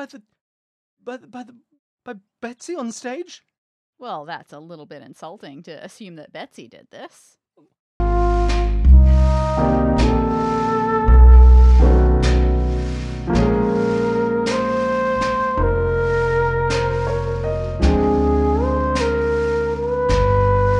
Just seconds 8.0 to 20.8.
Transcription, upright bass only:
8.00 8.80 G#1 medium
8.85 9.93 C2 medium
9.97 11.05 A#1 medium
11.08 12.16 B1 medium
12.20 13.28 B1 medium
13.33 15.15 A#1 medium
15.20 muted upright bass stroke soft
15.57 17.78 F1 medium
17.82 20.05 D2 medium
20.09 20.79 G1 medium

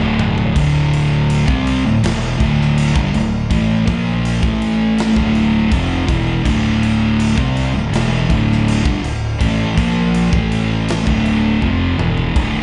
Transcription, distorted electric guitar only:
0.00 0.53 D2 medium
0.00 0.54 A2 loud
0.00 0.54 D3 loud
0.54 1.46 D2 loud
0.54 1.46 A2 medium
0.54 1.46 D3 loud
1.47 1.83 C3 medium
1.47 1.83 G3 loud
1.47 1.83 C4 medium
1.84 2.02 D2 medium
1.84 2.03 A2 medium
2.03 2.38 E2 medium
2.03 2.38 B2 loud
2.03 2.38 E3 loud
2.40 2.93 D2 medium
2.40 2.94 A2 medium
2.40 2.94 D3 medium
2.95 3.12 G2 medium
2.95 3.12 D3 medium
3.13 3.42 D2 medium
3.13 3.43 A2 medium
3.50 3.85 A2 medium
3.50 3.86 E3 loud
3.50 3.86 A3 loud
3.86 4.42 A#2 medium
3.86 4.42 F3 medium
3.86 4.42 A#3 loud
4.42 5.14 A2 medium
4.42 5.14 E3 medium
4.42 5.15 A3 loud
5.15 5.70 D2 medium
5.15 5.70 A2 loud
5.15 5.70 D3 loud
5.70 6.06 F2 medium
5.70 6.06 C3 loud
5.70 6.07 F3 loud
6.06 6.43 E2 medium
6.06 6.43 B2 medium
6.06 6.43 E3 medium
6.43 7.35 D2 loud
6.43 7.35 A2 loud
6.43 7.36 D3 loud
7.37 7.73 C3 medium
7.37 7.73 G3 medium
7.37 7.73 C4 medium
7.74 7.91 D2 medium
7.74 7.92 A2 medium
7.92 8.28 E2 loud
7.92 8.28 B2 loud
7.92 8.28 E3 medium
8.29 8.83 D2 medium
8.29 8.83 A2 loud
8.29 8.82 D3 loud
8.83 9.01 G2 loud
8.83 9.01 D3 loud
9.03 9.32 D2 medium
9.03 9.33 A2 medium
9.39 9.75 A2 loud
9.39 9.75 E3 loud
9.39 9.76 A3 loud
9.76 10.31 A#2 medium
9.76 10.31 F3 loud
9.76 10.31 A#3 medium
10.32 11.05 A2 medium
10.32 11.05 E3 loud
10.32 11.05 A3 medium
11.06 11.60 D2 medium
11.06 11.61 A2 loud
11.06 11.61 D3 loud
11.61 11.97 F2 medium
11.61 11.97 C3 medium
11.61 11.98 F3 loud
11.98 12.34 E2 medium
11.98 12.34 B2 medium
11.98 12.34 E3 loud
12.35 12.62 D2 medium
12.35 12.62 A2 loud
12.35 12.62 D3 loud

